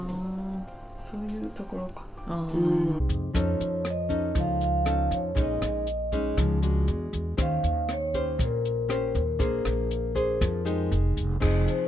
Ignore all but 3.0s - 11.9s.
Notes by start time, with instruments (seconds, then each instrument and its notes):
Already playing: nylon-string guitar C3 G#3 D#4 G4
3.09 upright bass F2, kick, closed hi-hat
3.34 upright bass F2, nylon-string guitar F3 C#4 D#4 A4, vibraphone C#5, kick, cross-stick, closed hi-hat
3.60 upright bass F2, closed hi-hat
3.85 cross-stick, closed hi-hat
3.90 vibraphone D#5
4.09 nylon-string guitar C#4 D#4 A4, kick, closed hi-hat
4.35 upright bass C#2, nylon-string guitar F3, kick, closed hi-hat
4.40 vibraphone F5
4.61 vibraphone F5, closed hi-hat
4.85 nylon-string guitar C#4 D#4 A4, cross-stick, closed hi-hat
5.11 upright bass F2, vibraphone C#5, kick, closed hi-hat
5.35 upright bass A#1, nylon-string guitar A#2 G#3 C#4 D#4, kick, closed hi-hat
5.41 vibraphone D#5
5.62 upright bass A#1, vibraphone D#5, cross-stick, closed hi-hat
5.87 closed hi-hat
6.12 nylon-string guitar G#3 C#4 D#4, kick, closed hi-hat
6.37 upright bass C#2, nylon-string guitar F3, kick, cross-stick, closed hi-hat
6.62 nylon-string guitar G#3 D4 F#4, closed hi-hat
6.88 upright bass E2, closed hi-hat
7.13 upright bass E2, kick, closed hi-hat
7.37 upright bass D#2, nylon-string guitar D#3 C#4 G4 C5, kick, cross-stick, closed hi-hat
7.42 vibraphone F5
7.63 upright bass D#2, closed hi-hat
7.89 cross-stick, closed hi-hat
7.93 vibraphone C#5
8.14 nylon-string guitar C#4 G4 C5, vibraphone C5, kick, closed hi-hat
8.38 upright bass A#1, nylon-string guitar A#2, kick, closed hi-hat
8.44 vibraphone A#4
8.65 closed hi-hat
8.89 nylon-string guitar C#4 G4 C5, cross-stick, closed hi-hat
9.15 upright bass D#2, kick, closed hi-hat
9.39 upright bass A#1, nylon-string guitar A#3 D4 G#4 C5, kick, closed hi-hat
9.65 upright bass A#1, cross-stick, closed hi-hat
9.91 closed hi-hat
10.15 nylon-string guitar D4 G#4 C5, kick, closed hi-hat
10.41 upright bass F2, nylon-string guitar F3, kick, cross-stick, closed hi-hat
10.65 nylon-string guitar G#3 D#4 G4, closed hi-hat
10.92 upright bass F1, closed hi-hat
11.17 upright bass F1, kick, closed hi-hat
11.40 upright bass F1, nylon-string guitar F3 C4 D#4 G#4, kick, cross-stick, crash
11.46 vibraphone D#5
11.68 vibraphone C5, closed hi-hat